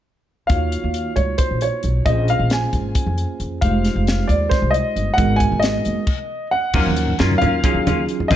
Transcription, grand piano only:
0.47 F5
1.16 C#5
1.38 C5
1.62 C#5
2.06 D#5
2.30 F5
2.53 G#5
3.61 F5
4.28 D5
4.50 C5
4.71 D#5
5.14 F#5
5.36 G#5
5.60 D#5
6.51 F#5
7.38 F5
8.28 D#5

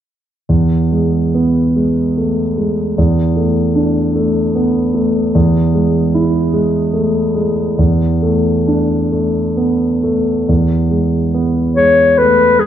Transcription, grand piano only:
0.49 E2
0.91 G#3
1.35 B3
1.76 G#3
2.17 A3
2.58 G#3
2.98 E2
3.36 A3
3.75 D4
4.15 A3
4.55 B3
4.94 A3
5.35 E2
5.75 G#3
6.15 E4
6.54 G#3
6.93 A3
7.35 G#3
7.78 E2
8.22 A3
8.67 D4
9.12 A3
9.57 B3
10.03 A3
10.49 E2
10.91 G#3
11.34 B3
11.77 G#3
12.19 A3
12.59 G#3

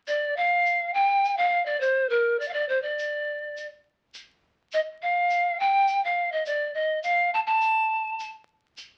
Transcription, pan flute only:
0.08 D5
0.37 F5
0.94 G5
1.37 F5
1.66 D5
1.80 C5
2.10 A#4
2.40 D5
2.48 F5
2.53 D5
2.69 C5
2.82 D5
4.74 D#5
5.03 F5
5.60 G5
6.05 F5
6.32 D#5
6.46 D5
6.74 D#5
7.03 F5
7.34 A5
7.47 A5

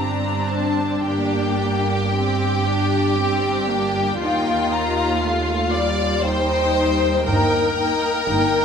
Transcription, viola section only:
Already playing: C4 D4
1.08 A#3
1.62 A#3
2.16 C4
2.67 D4
3.19 C4 D4
3.70 A#3
4.21 A#3 D#4
5.21 A3 F4
5.74 G3
6.25 G3 D#4
7.25 A#3 D#4
7.77 A#3 D#4
8.27 A#3 D#4

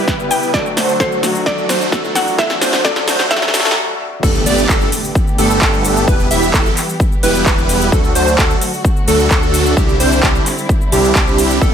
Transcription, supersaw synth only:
0.08 G3 B3 E4 G4 B4
0.54 F#3 A3 D4 F#4 A4
0.77 F#3 A3 D4 F#4 C5
1.00 F#3 A3 D4 F#4 A4
1.46 F#3 A3 D4 F#4 A4
1.69 F#3 A3 D4 F#4 C5
1.92 F#3 A3 D4 F#4 A4
2.38 F#3 A3 D4 F#4 A4
2.62 F#3 A3 D4 F#4 C5
2.85 F#3 A3 D4 F#4 A4
3.08 F#3 A3 D4 F#4 C5
3.31 A3 A4
3.54 F#3 A3 D4 F#4 A4
4.23 A3 B3 D4 G4 A4
4.46 A3 B3 D4 G4 D5
4.69 A3 B3 D4 G4 A4
5.38 A3 B3 D4 G4 A4
5.62 A3 B3 D4 G4
6.08 G3 B3 E4 G4 B4
6.31 G3 B3 E4 G4 E5
6.54 G3 B3 E4 G4 A4
7.23 G3 B3 E4 G4 B4
7.92 F#3 A3 D4 A4
8.15 F#3 A3 D4 F#4 C5
8.38 F#3 A3 D4 F#4 A4
9.08 F#3 A3 D4 F#4 A4
9.31 F#3 A3 D4 F#4 A4
9.77 G3
10.00 G3 C4 D4 E4 C5
10.23 G3 C4 G4
10.92 G3 C4 D4 E4 G4
11.62 A3 D4 A4

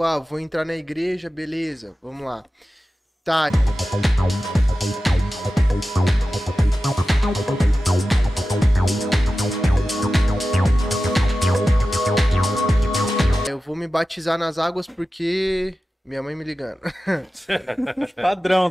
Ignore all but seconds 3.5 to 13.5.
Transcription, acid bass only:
3.67 G#2
3.79 F#2
3.92 G#2
4.18 F#2
4.30 G#2
4.55 G#2
4.68 F#2
4.81 G#2
5.06 F#2
5.19 G#2
5.45 G#2
5.57 F#2
5.70 G#2
5.96 F#2
6.08 G#2
6.33 G#2
6.46 F#2
6.59 G#2
6.84 C#3
6.97 F#2
7.23 G#3
7.35 G#2
7.48 C#3
7.61 G#2
7.86 F#2
7.99 G#2
8.24 G#2
8.37 F#2
8.50 G#2
8.75 F#2
8.88 G#2
9.13 G#2
9.26 F#2
9.39 G#2
9.64 F#2
9.77 G#2
10.02 G#2
10.15 F#2
10.28 G#2
10.53 F#2
10.66 G#2
10.91 G#2
11.04 F#2
11.16 G#2
11.42 F#2
11.55 G#2
11.80 G#2
11.93 F#2
12.06 G#2
12.31 F#2
12.44 G#2
12.69 G#2
12.82 F#2
12.94 G#2
13.20 F#2
13.33 G#2

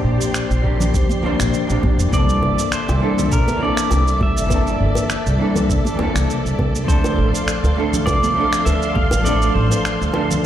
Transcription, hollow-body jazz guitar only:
Already playing: F3 A#3 C4 D4 G4
0.62 F3 A#3 C4 D4 G4
1.22 F3 A#3 C4 D4
1.26 C5
1.67 F3 A#3 C4 D4
1.71 G4
2.09 E3 A#3
2.13 C4 D4 A4
3.00 E3 A#3 C4 D4 A4
3.57 E3 A#3 C4
3.63 D4 A4
4.46 E3 A#3 C4
4.52 D4 A4
5.38 E3 A#3 C4 D4
5.42 A4
5.95 E3 A#3
5.99 C4 D4
6.03 A4
6.84 F3 A3 C4
6.90 D4 A4
7.76 F3 A3 C4 D4 A4
8.33 F3 A3 C4
8.38 D4 A4
9.21 F3 A3
9.25 C4 D4 A4
10.12 F3 A3 C4 D4
10.16 A4

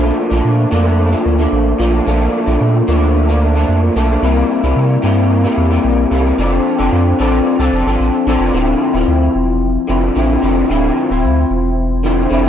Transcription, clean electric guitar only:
Already playing: A#2 F3 A3 D4
0.30 A#2 F3 A3 D4
0.71 A#2 F3 A3 D4
1.11 A#2 F3 A3 D4
1.38 A#2 F3 A3 D4
1.78 A#2 F3 A3 D4
2.06 A#2 F3 A3 D4
2.46 A#2 F3 A3 D4
2.87 A#2 F3 A3 D4
3.28 A#2 F3 A3 D4
3.55 A#2 F3 A3 D4
3.95 A#2 F3 A3 D4
4.22 C3 G3 A#3 E4
4.63 C3 G3 A#3 E4
5.02 C3 G3 A#3 E4
5.44 C3 G3 A#3 E4
5.71 C3 G3 A#3 E4
6.11 C3 G3 A#3 E4
6.38 F3 C4 D4 A4
6.78 F3 C4 D4 A4
7.19 F3 C4 D4 A4
7.60 F3 C4 D4 A4
7.87 F3 C4 D4 A4
8.27 F3 C4 D4 A4
8.54 D3 F3 C4 E4
8.93 F3 C4 E4
9.87 D3 F3 C4 E4
10.15 D3 F3 C4 E4
10.42 D3 F3 C4 E4
10.69 D3 F3 C4 E4
11.10 F3 C4 E4
12.03 D3 F3 C4 E4
12.30 D3 F3 C4 E4

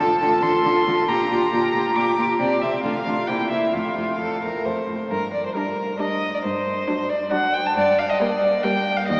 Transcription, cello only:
0.21 D3
0.42 D3
0.64 D3
0.87 D3
1.08 A#2
1.30 A#2
1.52 A#2
1.74 A#2
1.96 A#2
2.18 A#2
2.39 C3
2.61 C3
2.84 D3
3.06 D3
3.28 C3
3.51 C3
3.74 F2
3.97 F2
4.19 F2
4.42 F2
4.65 F2
4.88 F2
5.11 G2
6.45 G2
7.77 G2
9.09 D#2

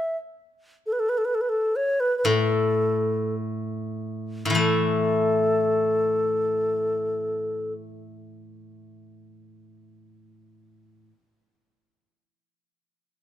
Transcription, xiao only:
Already playing: E5
0.86 A4
0.93 B4
0.99 A4
1.09 B4
1.18 A4
1.25 B4
1.35 A4
1.41 B4
1.49 A4
1.76 C#5
2.00 B4
2.18 B4
2.26 A4
4.57 A4

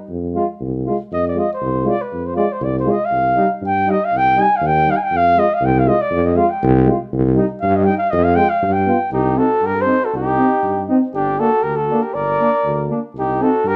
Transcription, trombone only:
0.35 F4
0.85 F4
1.36 F4
1.85 F4
2.34 F4
2.85 F4
3.36 D#4
3.87 D#4
4.36 D#4
4.87 D#4
5.35 F4
5.86 F4
6.37 F4
6.88 F4
7.36 D#4
7.87 D#4
8.37 F4
8.87 F4
9.38 D#4
9.87 D#4
10.38 D#4
10.88 D#4
11.38 D4
11.91 D4
12.40 D4
12.89 D4
13.39 D#4

